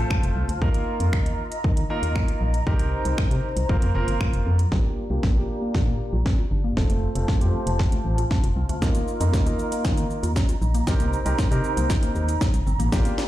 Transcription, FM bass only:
0.23 F1
0.36 C2
0.49 D2
0.62 D#2
1.00 F2
1.13 D#2
1.64 D#3
2.03 D#2
2.41 A#1
2.67 C2
3.05 C2
3.18 C3
3.31 C3
3.56 C2
3.69 F1
3.82 F2
3.95 F1
4.08 G1
4.33 F1
4.46 F2
4.72 A#1
5.10 C2
5.23 A#1
5.75 A#2
6.13 A#1
6.51 G1
6.77 F1
7.15 F1
7.28 F2
7.41 F2
7.67 F1
8.05 A1
8.44 F1
8.56 C2
8.69 D2
8.82 D#2
9.21 F2
9.33 D#2
9.85 D#3
10.23 D#2
10.62 A#1
10.87 C2
11.26 C2
11.38 C3
11.51 C3
11.77 C2
12.16 D#2
12.54 C2
12.67 G1
12.80 A1
12.92 A#1

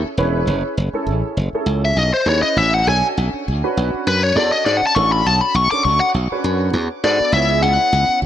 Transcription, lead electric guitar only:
1.85 E5
1.98 D#5
2.14 C5
2.29 C#5
2.42 D#5
2.58 E5
2.74 F#5
2.88 G#5
4.08 B4
4.23 C#5
4.37 D5
4.52 D#5
4.65 D5
4.77 F#5
4.87 A5
4.95 C#6
5.12 B5
5.27 A5
5.41 B5
5.55 C#6
5.71 D6
5.85 C#6
6.00 F#5
7.04 D5
7.34 E5
7.63 F#5

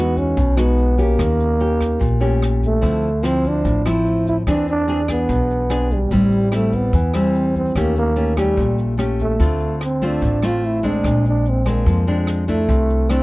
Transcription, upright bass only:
Already playing: E2
0.37 B1
1.19 D#2
2.01 A#1
2.83 D2
3.65 A1
4.47 E2
5.29 B1
6.11 A1
6.93 E2
7.75 D#2
8.57 A#1
9.40 D2
10.22 A1
11.04 A#1
11.86 F2
12.68 C2

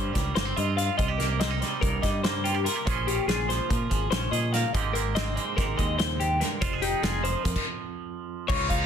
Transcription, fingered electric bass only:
Already playing: G2
0.15 C#2
0.36 G1
0.57 G2
0.99 C2
1.83 C2
2.04 G2
2.87 A#1
3.28 A#1
3.71 A#2
3.91 G#1
4.11 A#1
4.32 A#2
4.75 G#1
5.58 G#1
5.79 D#2
6.62 F1
7.03 F1
7.45 F2
8.50 C#2

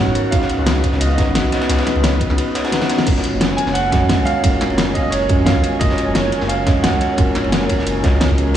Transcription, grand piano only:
Already playing: F#5
0.31 F5
1.00 D#5
1.07 F5
1.14 D#5
3.57 G#5
3.74 F#5
4.25 F5
4.94 D#5
4.98 F5
5.03 D#5
5.11 C#5
5.45 F5
5.79 D#5
6.14 C#5
6.48 F5
6.82 F#5

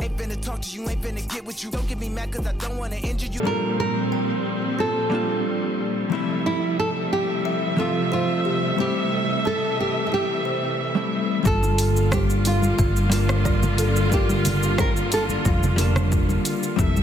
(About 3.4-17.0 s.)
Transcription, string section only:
Already playing: A#2 F3 G3
3.45 C4
6.12 C3 F3 A3 E5
8.79 E3
11.45 D3 G3 A#3 F4
16.78 C3 F3 G3 E5

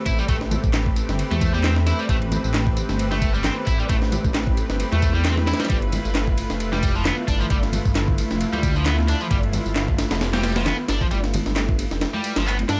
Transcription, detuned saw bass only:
0.06 A1
0.29 A1
0.64 A1
1.09 G1
1.31 E2
2.09 A1
2.44 A1
2.89 G1
3.67 A1
3.90 A1
4.25 A1
4.70 G1
4.92 E2
5.70 G1
6.05 G1
6.50 F1
7.28 G1
7.50 G1
7.85 G1
8.31 F1
8.53 D2
9.31 G1
9.66 G1
10.11 F1
10.89 G1
11.12 G1
11.47 G1
11.91 F1
12.37 G1
12.69 G2

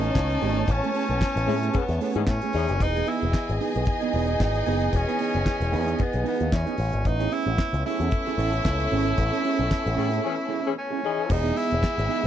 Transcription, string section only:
Already playing: C#4 C#5 A5
2.80 G#4 D#5 G#5
7.84 C#4 A4 E5
11.29 B3 G#4 E5

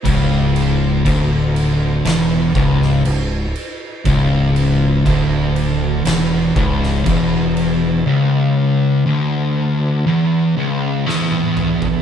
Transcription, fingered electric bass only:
0.06 C#1
1.06 D1
2.05 E1
2.55 C#1
3.06 C#1
4.05 C#1
5.06 D1
6.06 E1
6.56 C#1
7.06 E1

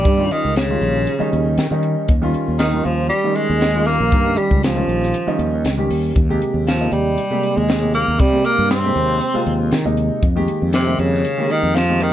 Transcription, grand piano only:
0.17 D#3 G3 C#4 F4
0.69 D#3 G3 C#4 F4
1.19 D#3 G3 C#4 D#4
1.32 D#5
1.58 G5
1.71 D#3 G3 C#4 D#4
2.22 D#3 G3 C#4 F4
2.74 D#3 G3 C#4 F4
3.24 D#3 G3 C#4 D#4
3.74 D#3 G3 C#4 F4
4.24 D#3 G3 C#4 G4
4.75 D#3 G3 C#4 F4
5.27 D#3 G3 C#4 D#4
5.78 D#3 G3 C#4 G4
6.29 C3 G#3 A#3 G4
6.80 C3 G#3 A#3 D#4
7.30 C3 G#3 A#3 G4
7.81 C3 G#3 A#3 G4
8.32 C3 G#3 A#3 G4
8.84 C3 G#3 A#3 G4
9.34 C3 G#3 A#3 F4
9.84 C3 G#3 A#3 D#4
10.36 D#3 G#3 A#3 G4
10.86 D#3 G#3 A#3 G4
11.38 D#3 G#3 A#3 G4
11.89 D#3 G#3 A#3 G4

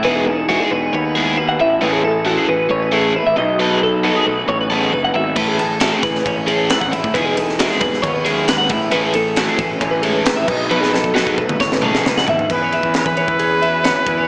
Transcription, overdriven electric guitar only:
0.03 G#3 B3 E4 G#4
0.26 muted overdriven electric guitar stroke
0.49 G#3 B3 E4 G#4
0.72 muted overdriven electric guitar stroke
0.93 muted overdriven electric guitar stroke
1.16 G#3 B3 E4 G#4
1.37 muted overdriven electric guitar stroke
1.60 muted overdriven electric guitar stroke
1.81 A3 C#4 E4 A4
2.03 muted overdriven electric guitar stroke
2.25 A3 C#4 E4 A4
2.49 muted overdriven electric guitar stroke
2.70 muted overdriven electric guitar stroke
2.92 A3 C#4 E4 A4
3.14 muted overdriven electric guitar stroke
3.37 muted overdriven electric guitar stroke
3.60 F#3 B3 D#4 A4
3.81 muted overdriven electric guitar stroke
4.04 F#3 B3 D#4 A4
4.27 muted overdriven electric guitar stroke
4.48 muted overdriven electric guitar stroke
4.70 F#3 B3 D#4 A4
4.93 muted overdriven electric guitar stroke
5.14 muted overdriven electric guitar stroke
5.36 A3 C#4 E4 A4
5.59 muted overdriven electric guitar stroke
5.80 A3 C#4 E4 A4
6.04 muted overdriven electric guitar stroke
6.26 muted overdriven electric guitar stroke
6.47 A3 C#4 E4 A4
6.70 muted overdriven electric guitar stroke
6.92 muted overdriven electric guitar stroke
7.15 G#3 B3 E4 G#4
7.38 muted overdriven electric guitar stroke
7.59 G#3 B3 E4 G#4
7.82 muted overdriven electric guitar stroke
8.03 muted overdriven electric guitar stroke
8.25 G#3 B3 E4 G#4
8.48 muted overdriven electric guitar stroke
8.71 muted overdriven electric guitar stroke
8.92 A3 C#4 E4 A4
9.15 muted overdriven electric guitar stroke
9.37 A3 C#4 E4 A4
9.59 muted overdriven electric guitar stroke
9.82 muted overdriven electric guitar stroke
10.04 A3 C#4 E4 A4
10.26 muted overdriven electric guitar stroke
10.48 muted overdriven electric guitar stroke
10.70 F#3 B3 D#4 A4
10.93 muted overdriven electric guitar stroke
11.14 F#3 B3 D#4 A4
11.38 muted overdriven electric guitar stroke
11.60 muted overdriven electric guitar stroke
11.82 F#3 B3 D#4 A4
12.05 muted overdriven electric guitar stroke
12.27 muted overdriven electric guitar stroke

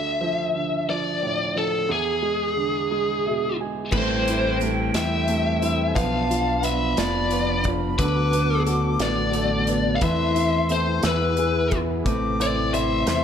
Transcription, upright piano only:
Already playing: D2
0.21 F3
0.54 D3
0.89 F3
1.22 A2
1.55 F3
1.89 E2
2.22 G#3
2.56 D3
2.91 G#3
3.26 B2 E5
3.61 G#3 G#5
3.94 A3
4.29 E4
4.62 A3
4.95 E4
5.29 A3
5.63 E4
5.96 B3
6.30 F4
6.63 B3
6.98 F4
7.32 B3
7.68 F4
8.00 D3
8.33 B3
8.67 F#4
9.01 B3
9.35 A3
9.68 B3
10.02 E3
10.36 E4
10.71 C4
11.04 E3
11.38 G#4
11.74 B3
12.07 A3
12.40 C5
12.74 E4
13.07 C5

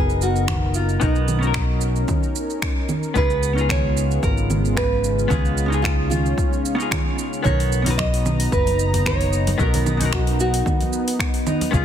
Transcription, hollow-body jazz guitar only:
Already playing: B3 C#4 D#4 F#4 A#4
1.00 B3 C#4 D#4 A#4
1.39 B3 C#4 D#4
1.45 F#4 A#4
3.14 B3 C#4 D#4 F4
3.19 G#4
3.53 B3 C#4 D#4
3.59 F4 G#4
5.28 B3 C#4 F4 G#4
5.66 B3 C#4
5.70 D#4 F4
5.74 G#4
6.75 B3 C#4 D#4
6.81 F4 G#4
7.42 B3 C#4 D#4
7.47 A#4
7.82 B3 C#4
7.86 D#4 F#4 B4
9.58 B3 C#4 D#4 F#4 A#4
9.97 B3 C#4
10.01 D#4 F#4 A#4
11.71 B3 C#4 F4
11.75 G#4

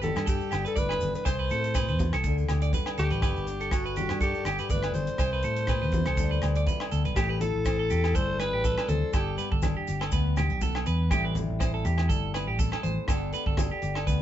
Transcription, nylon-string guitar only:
Already playing: G2 D3 D4 G4
0.04 B3
0.27 G2
0.52 D4
0.77 A2
1.02 B2
1.26 C3
1.52 C4
1.76 B2
2.01 C3
2.26 D3
2.51 G4
2.76 G3
3.01 D4
3.24 G2
3.49 D4
3.74 D3
3.99 G3
4.22 G2
4.48 D4
4.72 A2
4.96 B2
5.21 C3
5.69 B2
5.94 C3
6.18 D3 G3 D4 G4
6.43 G4
6.67 C3
6.92 B2
7.17 A2
7.41 muted nylon-string guitar stroke
7.65 C4
8.14 G3
8.40 C4
8.65 G3
8.90 C4
9.13 G2
9.39 B3
9.64 D4
9.88 G4
10.14 B3
10.38 B3
10.50 D4
10.61 B3
11.11 A2 E3 G3 C4 G4
11.35 G3
11.60 C4
11.86 G4
12.10 G3
12.34 C4
12.59 B2
12.83 A2
13.08 D3 B3 D4 G4, muted nylon-string guitar stroke
13.33 B3
13.58 D4
13.83 G4
14.07 B3

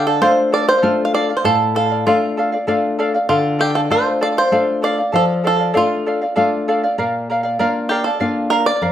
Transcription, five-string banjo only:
0.07 A4
0.22 C5
0.54 D5
0.69 C5
1.05 F5
1.15 D5
1.37 C5
1.45 A4
1.76 A4
2.07 F4
3.29 F4
3.61 G4
3.75 A4
3.92 C5
4.23 D5
4.38 C5
4.84 D5
5.16 A4
5.47 A4
5.77 F4
7.89 G4
8.04 A4
8.50 A#4
8.66 D5

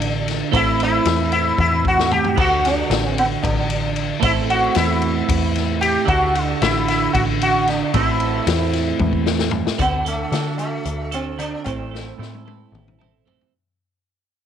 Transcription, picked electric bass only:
Already playing: A1
0.53 A1
1.06 E2
1.58 E2
2.38 D2
2.90 A1
3.44 A1
4.22 A1
4.76 E2
5.29 E2
6.08 D2
6.62 A1
7.14 A1
7.94 A1
8.47 E2
9.00 E2
9.79 D2
10.32 D3
10.85 D2
11.66 A1
12.19 A2
12.72 A1

